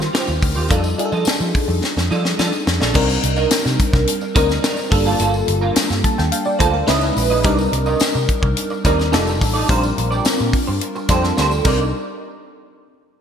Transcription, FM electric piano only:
0.00 0.70 G3 medium
0.00 0.72 C4 medium
0.00 0.71 D#4 medium
0.00 0.71 F4 medium
0.00 0.72 A#4 medium
0.70 0.94 G3 medium
0.70 0.94 D4 medium
0.70 0.94 D#4 medium
0.70 0.95 F4 medium
0.70 0.95 A4 medium
0.98 1.95 G3 medium
0.98 1.95 D4 medium
0.98 1.95 D#4 medium
0.98 1.95 F4 medium
0.98 1.05 G#4 medium
1.05 1.98 A4 medium
2.94 3.91 G3 medium
2.94 3.91 C4 medium
2.94 3.91 D4 medium
2.94 3.91 D#4 medium
2.94 3.92 A#4 loud
4.35 4.90 G3 medium
4.35 4.91 C4 medium
4.35 4.91 D4 medium
4.35 4.92 D#4 medium
4.35 4.92 A#4 medium
4.91 5.87 G3 medium
4.91 5.87 A#3 medium
4.91 5.88 D4 medium
4.91 5.88 F4 medium
4.91 5.88 A4 loud
6.04 6.17 A5 medium
6.18 6.31 G5 medium
6.32 6.45 F5 medium
6.46 6.59 D5 medium
6.59 6.73 C5 medium
6.74 7.00 A#4 medium
6.87 7.35 G#3 loud
6.87 7.36 C#4 medium
6.87 7.36 D#4 medium
6.87 7.36 E4 medium
6.87 7.36 B4 loud
7.44 8.40 G3 medium
7.44 8.40 C4 medium
7.44 8.41 D4 medium
7.44 8.41 D#4 medium
7.44 8.41 A#4 loud
8.85 9.11 G3 medium
8.85 9.13 C4 medium
8.85 9.11 D4 medium
8.85 9.12 D#4 medium
8.85 9.13 A#4 loud
9.12 9.60 G3 medium
9.12 9.60 D4 medium
9.12 9.61 D#4 medium
9.12 9.61 F4 medium
9.12 9.61 A4 loud
9.69 10.65 G3 medium
9.69 10.65 C4 medium
9.69 10.65 D4 medium
9.69 10.66 F4 medium
9.69 10.66 A#4 loud
11.09 11.64 G3 medium
11.09 11.63 C4 medium
11.09 11.64 D4 medium
11.09 11.66 F4 medium
11.09 11.66 A4 medium
11.65 11.91 G3 medium
11.65 11.91 C4 medium
11.65 11.91 D4 medium
11.65 11.91 D#4 medium
11.65 11.91 A#4 medium

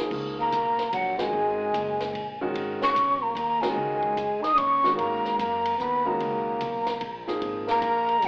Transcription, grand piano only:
0.00 0.49 F3 medium
0.00 0.50 A#3 medium
0.00 0.50 D#4 medium
0.00 0.50 G#4 medium
1.19 1.71 D#3 medium
1.19 1.71 G#3 medium
1.19 1.71 C#4 medium
1.19 1.71 F#4 medium
2.41 2.93 D#3 medium
2.41 2.93 G#3 medium
2.41 2.93 C#4 medium
2.41 2.93 F#4 medium
3.62 4.14 D#3 medium
3.62 4.14 G#3 medium
3.62 4.14 C#4 medium
3.62 4.15 F#4 medium
4.84 5.36 D#3 medium
4.84 5.36 G#3 medium
4.84 5.36 C#4 medium
4.84 5.36 F#4 medium
6.05 6.58 D#3 medium
6.05 6.58 G#3 medium
6.05 6.58 C#4 medium
6.05 6.58 F#4 medium
7.27 7.79 F3 medium
7.27 7.80 A#3 medium
7.27 7.80 D#4 medium
7.27 7.80 G#4 medium

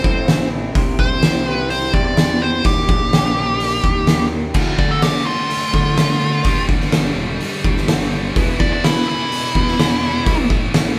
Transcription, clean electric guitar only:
0.03 0.53 A2 medium
0.03 0.52 E3 medium
0.03 0.25 A3 medium
0.03 0.26 C4 medium
0.03 0.27 E4 medium
0.03 0.28 A4 medium
0.26 0.52 A3 medium
0.26 0.51 C4 medium
0.26 0.50 E4 medium
0.26 0.49 A4 medium
0.50 0.75 A3 soft
0.50 0.74 C4 medium
0.50 0.74 E4 medium
0.50 0.73 A4 medium
0.75 1.23 C3 medium
0.75 1.48 G3 medium
0.75 1.00 C4 medium
0.75 0.99 E4 medium
0.75 0.99 G4 medium
0.75 0.97 C5 loud
0.98 1.21 C4 medium
0.98 1.22 E4 medium
0.98 1.24 G4 medium
0.98 1.24 C5 medium
1.22 1.46 C4 medium
1.22 1.46 E4 medium
1.22 1.46 G4 medium
1.22 1.45 C5 medium
1.46 1.95 C3 medium
1.46 1.95 G3 medium
1.46 1.68 C4 medium
1.46 1.69 E4 medium
1.46 1.70 G4 medium
1.46 1.71 C5 medium
1.69 1.94 C4 medium
1.69 1.93 E4 medium
1.69 1.93 G4 medium
1.69 1.92 C5 medium
1.93 2.42 C3 medium
1.93 2.42 G3 medium
1.93 2.15 C4 medium
1.93 2.17 E4 medium
1.93 2.17 G4 medium
1.93 2.18 C5 medium
2.17 2.42 C4 medium
2.17 2.40 E4 medium
2.17 2.39 G4 medium
2.17 2.38 C5 medium
2.39 2.64 C4 soft
2.39 2.64 E4 medium
2.39 2.63 G4 medium
2.39 2.63 C5 medium
2.64 3.12 D#2 medium
2.64 3.10 A#2 medium
2.64 2.90 D#3 medium
2.64 2.88 G3 loud
2.64 2.87 G4 loud
2.88 3.11 D#3 medium
2.88 3.12 G3 medium
2.88 3.13 G4 medium
3.11 3.36 A#2 medium
3.11 3.36 D#3 medium
3.11 3.35 G3 medium
3.11 3.34 G4 medium
3.35 3.85 D#2 medium
3.35 3.57 A#2 medium
3.35 3.59 D#3 medium
3.35 3.60 G3 medium
3.35 3.60 G4 loud
3.59 3.84 A#2 medium
3.59 3.83 D#3 medium
3.59 3.83 G3 medium
3.59 3.81 G4 medium
3.82 4.32 D#2 medium
3.82 4.05 A#2 medium
3.82 4.07 D#3 medium
3.82 4.08 G3 medium
3.82 4.09 G4 loud
4.06 4.53 A#2 medium
4.06 4.32 D#3 medium
4.06 4.31 G3 medium
4.06 4.29 G4 medium
4.30 4.55 D#3 medium
4.30 4.54 G3 medium
4.30 4.53 G4 medium
4.54 4.77 D2 medium
4.54 4.77 A2 medium
4.54 4.78 D3 medium
4.78 5.00 D2 medium
4.78 5.00 A2 medium
5.02 5.24 D2 medium
5.02 5.25 A2 medium
5.02 5.25 D3 loud
5.26 5.47 D2 medium
5.26 5.48 A2 medium
5.49 5.71 D2 medium
5.49 5.71 A2 medium
5.73 5.96 D2 medium
5.73 5.96 A2 medium
5.73 5.97 D3 loud
5.97 6.19 D2 medium
6.21 6.42 D2 medium
6.21 6.42 A2 medium
6.44 6.67 G2 medium
6.44 6.67 D3 medium
6.44 6.67 G3 loud
6.68 6.90 G2 medium
6.68 6.90 D3 medium
6.92 7.15 G2 medium
6.92 7.15 D3 medium
6.92 7.15 G3 medium
7.16 7.38 G2 medium
7.16 7.38 D3 medium
7.40 7.61 G2 medium
7.40 7.62 D3 medium
7.63 7.86 G2 medium
7.63 7.87 D3 medium
7.63 7.87 G3 loud
7.88 8.10 G2 medium
7.88 8.10 D3 medium
8.13 8.34 G2 medium
8.13 8.34 D3 medium
8.36 8.58 E2 medium
8.36 8.59 B2 medium
8.36 8.59 E3 medium
8.60 8.81 E2 medium
8.60 8.81 B2 medium
8.83 9.06 E2 medium
8.83 9.06 B2 loud
8.83 9.06 E3 medium
9.07 9.28 E2 medium
9.07 9.29 B2 medium
9.31 9.52 E2 medium
9.31 9.52 B2 medium
9.54 9.77 E2 medium
9.54 9.77 B2 medium
9.54 9.78 E3 loud
10.02 10.24 E2 medium
10.02 10.24 B2 medium
10.26 10.48 A2 medium
10.26 10.49 E3 medium
10.26 10.49 A3 medium
10.50 10.71 A2 medium
10.50 10.72 E3 medium
10.73 10.96 A2 medium
10.73 10.96 E3 medium
10.73 10.97 A3 medium

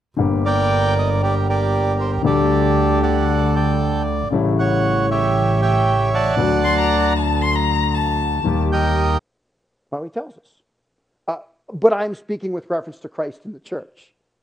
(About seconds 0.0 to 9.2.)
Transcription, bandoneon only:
0.46 1.22 A#4 medium
0.46 1.22 D5 medium
0.46 0.94 G5 medium
0.99 1.10 D#5 medium
1.23 1.47 G4 medium
1.23 1.48 A#4 medium
1.23 1.35 D5 medium
1.49 2.22 G4 medium
1.49 2.22 A#4 medium
1.49 1.97 D5 medium
2.00 2.12 C5 medium
2.26 3.25 G4 medium
2.26 3.02 A4 medium
2.26 2.99 D5 medium
3.03 4.02 A4 medium
3.03 3.54 D5 medium
3.03 3.56 F#5 medium
3.56 4.29 D5 medium
3.56 4.03 G5 medium
4.59 5.10 C#5 medium
4.59 5.06 F#5 medium
5.11 6.10 G4 soft
5.11 5.61 C#5 medium
5.11 5.61 E5 medium
5.62 6.35 C#5 medium
5.62 6.35 E5 medium
5.62 6.10 G5 medium
6.14 7.13 D5 medium
6.14 7.13 F#5 medium
6.14 7.13 A5 medium
8.72 9.20 A#4 medium
8.72 9.20 D#5 medium
8.72 9.20 G5 medium

